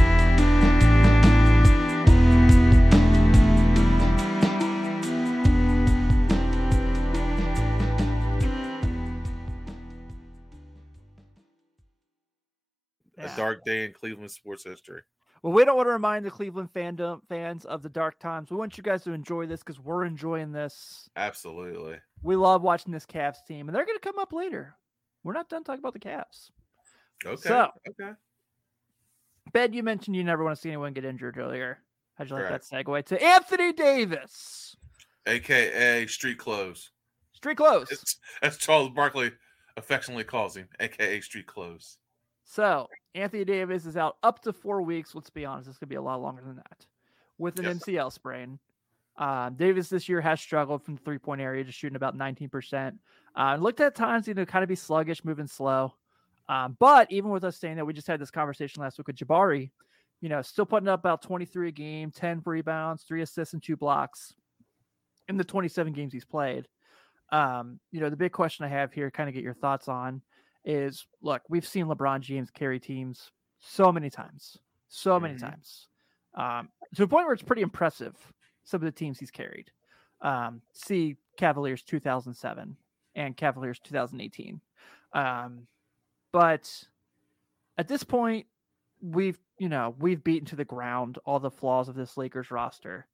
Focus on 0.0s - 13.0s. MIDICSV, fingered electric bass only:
0, 0, Header, 1, 2, 480
1, 0, Start_track
1, 0, Key_signature, 1, "minor"
1, 0, Tempo, 845070
1, 1177, Time_signature, 4, 2, 24, 8
1, 7384, End_track
2, 0, Start_track
2, 0, Title_t, "Fingered electric bass"
2, 0, Program_c, 0, 33
2, 0, Note_on_c, 0, 28, 98
2, 436, Note_off_c, 0, 28, 0
2, 461, Note_on_c, 0, 33, 81
2, 918, Note_off_c, 0, 33, 0
2, 1179, Note_on_c, 0, 28, 105
2, 2357, Note_off_c, 0, 28, 0
2, 3099, Note_on_c, 0, 28, 102
2, 4277, Note_off_c, 0, 28, 0
2, 4302, Note_on_c, 0, 33, 74
2, 4758, Note_off_c, 0, 33, 0
2, 5016, Note_on_c, 0, 28, 100
2, 5978, Note_off_c, 0, 28, 0
2, 5981, Note_on_c, 0, 38, 86
2, 6223, Note_on_c, 0, 31, 89
2, 6231, Note_off_c, 0, 38, 0
2, 6434, Note_off_c, 0, 31, 0
2, 7384, End_track
0, 0, End_of_file